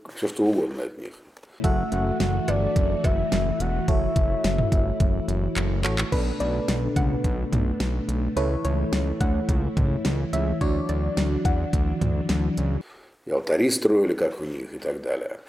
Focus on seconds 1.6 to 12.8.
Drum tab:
CC |----------------|----------------|x---------------|----------------|
HH |x-x-x-x-x-x-x-x-|x-x-x-x-x-x-x-x-|x-x-x-x-x-x-x-x-|x-x-x-x-x-x-x-x-|
CB |------x---x-----|----------------|----------------|----------------|
CP |----------------|------------x-xx|----------------|----------------|
SD |----o-------o---|----o-----------|----o-------o---|----o-------o---|
T2 |----------------|-----o----------|----------o-----|----------o-----|
BD |o-------o-o-----|o-o---o-o-------|o-----o-o-------|------o-o-o-----|

CC |----------------|
HH |x-x-x-x-x-x-x-x-|
CB |----------------|
CP |----------------|
SD |----o-------o---|
T2 |----------o-----|
BD |o-----o-o-------|